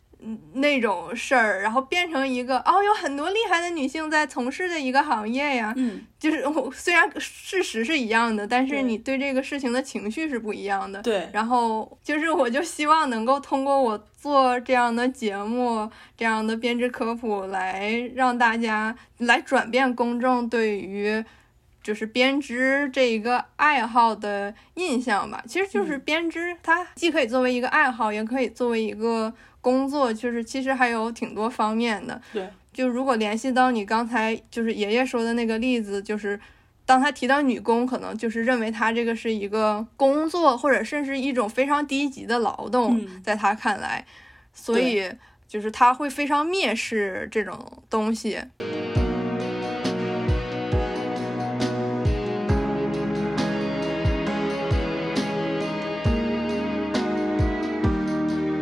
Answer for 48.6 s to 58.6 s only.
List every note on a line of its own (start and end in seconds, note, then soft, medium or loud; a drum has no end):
48.60 48.93 G#1 medium
48.60 48.93 G#2 medium
48.60 48.92 B2 medium
48.60 48.93 B2 medium
48.60 48.75 F#3 soft
48.60 48.93 F#3 medium
48.60 48.93 G#3 medium
48.60 49.37 A#3 medium
48.60 48.73 B3 soft
48.60 48.98 B3 medium
48.60 48.73 D#4 soft
48.60 48.96 D#4 medium
48.60 52.46 D#4 medium
48.60 48.96 F#4 medium
48.60 48.72 G#4 medium
48.60 48.99 G#4 medium
48.60 49.41 A#4 medium
48.73 48.95 F#3 medium
48.73 48.96 B3 medium
48.73 48.95 D#4 medium
48.73 48.96 G#4 medium
48.73 ride soft
48.95 52.46 B1 medium
48.95 49.62 B2 medium
48.95 52.46 B2 medium
48.95 52.47 B2 medium
48.95 49.80 F#3 medium
48.95 49.63 F#3 medium
48.95 52.47 F#3 medium
48.95 49.63 A#3 medium
48.95 49.80 D#4 medium
48.95 49.61 D#4 medium
48.95 49.80 F#4 medium
48.95 49.60 F#4 medium
48.95 kick loud
48.95 ride medium
48.95 tambourine medium
49.40 49.83 B3 medium
49.40 49.85 B4 loud
49.40 ride medium
49.40 tambourine soft
49.61 49.83 A#3 soft
49.61 49.83 D#4 medium
49.61 49.84 F#4 medium
49.61 ride soft
49.61 tambourine soft
49.83 50.06 B2 medium
49.83 50.06 F#3 loud
49.83 50.69 F#3 medium
49.83 50.07 A#3 medium
49.83 50.68 D#4 medium
49.83 50.06 D#4 loud
49.83 50.69 F#4 medium
49.83 50.04 F#4 medium
49.83 50.26 A#4 medium
49.83 snare loud
49.83 ride medium
49.83 tambourine medium
49.87 50.27 A#3 medium
50.05 50.30 A#3 soft
50.05 50.28 D#4 soft
50.05 50.28 F#4 medium
50.27 50.95 F#3 medium
50.27 52.03 B3 medium
50.27 50.94 D#4 medium
50.27 50.92 F#4 medium
50.27 52.05 B4 medium
50.27 kick loud
50.27 ride medium
50.27 tambourine soft
50.52 snare soft
50.72 56.02 G#3 medium
50.72 51.57 B3 medium
50.72 51.57 D#4 medium
50.72 51.57 F#4 medium
50.72 51.57 G#4 medium
50.72 kick loud
50.72 ride medium
50.93 51.16 A#3 soft
50.93 51.16 D#4 soft
50.93 51.17 F#4 medium
50.93 tambourine soft
51.16 51.39 F#3 medium
51.16 51.39 A#3 medium
51.16 51.38 D#4 medium
51.16 51.36 F#4 medium
51.16 ride medium
51.16 tambourine soft
51.38 51.60 A#3 medium
51.38 51.61 D#4 medium
51.38 51.61 F#4 medium
51.38 tambourine soft
51.60 51.83 B2 loud
51.60 51.83 F#3 loud
51.60 51.84 A#3 loud
51.60 52.44 B3 medium
51.60 52.45 D#4 medium
51.60 51.83 D#4 medium
51.60 52.45 F#4 medium
51.60 51.81 F#4 loud
51.60 snare loud
51.60 ride medium
51.60 tambourine medium
51.82 52.27 A#3 soft
51.82 52.26 D#4 medium
51.82 52.25 F#4 medium
52.05 53.35 G#3 medium
52.05 53.34 G#4 medium
52.05 kick loud
52.05 ride medium
52.05 tambourine soft
52.26 52.48 A#3 soft
52.26 52.49 D#4 medium
52.26 52.49 F#4 medium
52.26 ride soft
52.48 56.01 C#2 medium
52.48 53.15 C#3 medium
52.48 56.01 C#3 medium
52.48 53.15 E3 medium
52.48 56.02 E3 medium
52.48 53.15 G#3 medium
52.48 53.33 G#3 medium
52.48 53.33 C#4 medium
52.48 53.15 C#4 medium
52.48 56.02 C#4 medium
52.48 53.34 E4 medium
52.48 53.13 E4 medium
52.48 53.34 G#4 medium
52.48 57.80 G#4 loud
52.48 kick loud
52.48 ride medium
52.48 tambourine medium
52.94 ride medium
52.94 tambourine soft
53.15 53.37 G#3 medium
53.15 53.38 C#4 medium
53.15 53.38 E4 medium
53.15 ride soft
53.15 tambourine soft
53.37 53.82 C#3 medium
53.37 54.22 E3 medium
53.37 53.81 E3 medium
53.37 54.22 G#3 medium
53.37 53.82 G#3 medium
53.37 54.22 C#4 medium
53.37 53.83 C#4 loud
53.37 54.24 D#4 medium
53.37 54.22 G#4 loud
53.37 54.27 D#5 loud
53.37 snare loud
53.37 ride medium
53.37 tambourine medium
53.61 tambourine soft
53.82 54.49 E3 medium
53.82 54.50 G#3 medium
53.82 54.49 C#4 medium
53.82 ride medium
53.82 tambourine soft
54.05 kick loud
54.05 snare soft
54.05 tambourine soft
54.27 55.12 G#3 medium
54.27 55.12 C#4 medium
54.27 54.70 C#4 medium
54.27 55.12 E4 medium
54.27 55.12 G#4 medium
54.27 54.72 C#5 medium
54.27 ride medium
54.49 54.71 G#3 medium
54.49 54.72 C#4 medium
54.49 54.71 E4 medium
54.49 tambourine soft
54.71 55.16 E3 medium
54.71 55.16 G#3 medium
54.71 55.15 B3 medium
54.71 55.17 C#4 medium
54.71 55.17 E4 medium
54.71 55.17 B4 medium
54.71 kick loud
54.71 ride medium
54.71 tambourine soft
55.16 55.39 C#3 medium
55.16 56.01 E3 medium
55.16 55.39 E3 medium
55.16 56.01 G#3 medium
55.16 55.39 G#3 medium
55.16 56.01 C#4 medium
55.16 55.39 C#4 medium
55.16 55.59 C#4 medium
55.16 55.37 E4 medium
55.16 56.01 G#4 medium
55.16 55.61 C#5 loud
55.16 snare loud
55.16 ride medium
55.16 tambourine medium
55.38 55.84 G#3 soft
55.38 55.84 C#4 medium
55.38 55.82 E4 medium
55.61 58.62 D#4 medium
55.61 58.62 D#5 medium
55.61 ride medium
55.61 tambourine soft
55.82 56.06 C#4 medium
55.82 56.06 E4 medium
55.82 ride soft
55.86 56.05 G#3 soft
56.04 57.80 D#2 medium
56.04 57.80 A#2 medium
56.04 56.72 D#3 medium
56.04 56.90 G#3 medium
56.04 57.83 G#3 medium
56.04 56.90 A#3 medium
56.04 56.73 A#3 medium
56.04 56.91 D#4 medium
56.04 56.72 D#4 medium
56.04 56.91 G#4 medium
56.04 56.71 G#4 medium
56.04 kick loud
56.04 ride medium
56.04 tambourine medium
56.49 56.92 C#4 medium
56.49 ride medium
56.49 tambourine soft
56.72 56.94 A#3 soft
56.72 56.94 D#4 medium
56.72 56.94 G#4 medium
56.94 57.17 D#3 medium
56.94 57.79 G#3 loud
56.94 57.80 A#3 medium
56.94 57.17 A#3 medium
56.94 57.16 D#4 medium
56.94 57.40 D#4 loud
56.94 57.80 F#4 loud
56.94 57.15 G#4 medium
56.94 57.80 D#5 medium
56.94 snare loud
56.94 ride medium
56.94 tambourine medium
57.17 57.40 D#4 soft
57.17 tambourine soft
57.39 57.83 A#3 medium
57.39 57.84 E4 loud
57.39 57.85 G#4 medium
57.39 kick loud
57.39 ride medium
57.39 tambourine soft
57.63 snare soft
57.63 tambourine soft
57.83 58.62 D#2 medium
57.83 58.06 D#3 medium
57.83 58.62 D#3 medium
57.83 58.62 G3 medium
57.83 58.06 G3 medium
57.83 58.62 G3 medium
57.83 58.62 A#3 medium
57.83 58.07 A#3 medium
57.83 58.62 D#4 medium
57.83 58.28 D#4 loud
57.83 58.06 D#4 medium
57.83 58.62 G4 loud
57.83 58.04 G4 medium
57.83 58.62 G4 medium
57.83 kick medium
57.83 ride medium
58.05 58.28 A#3 medium
58.05 58.29 D#4 medium
58.05 58.29 G4 medium
58.05 tambourine soft
58.28 58.62 G3 medium
58.28 58.62 A#3 medium
58.28 58.62 D#4 loud
58.28 58.62 D#4 medium
58.28 58.62 G4 medium
58.28 ride medium
58.28 tambourine soft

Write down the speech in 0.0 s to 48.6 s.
嗯，那种事儿，然后变成一个哦，有很多厉害的女性在从事的一个行业呀。嗯， 就是我虽然事实是一样的，但是你对这个事情的情绪是不一样的。对。然后就是，我就希望能够通过我做这样的节目，这样的编织科普，来让大家来转变公众对于。就是编织这一个爱好的印象吧，其实就是编织，它既可以作为一个爱好，也可以作为一个工作，就是其实还有挺多方面的。对，就如果联系到你刚才就是爷爷说的那个例子，就是当他提到女工，可能就是认为他这个是一个工作，或者甚至一种非常低级的劳动，在他看来，所以就是他会非常蔑视这种东西。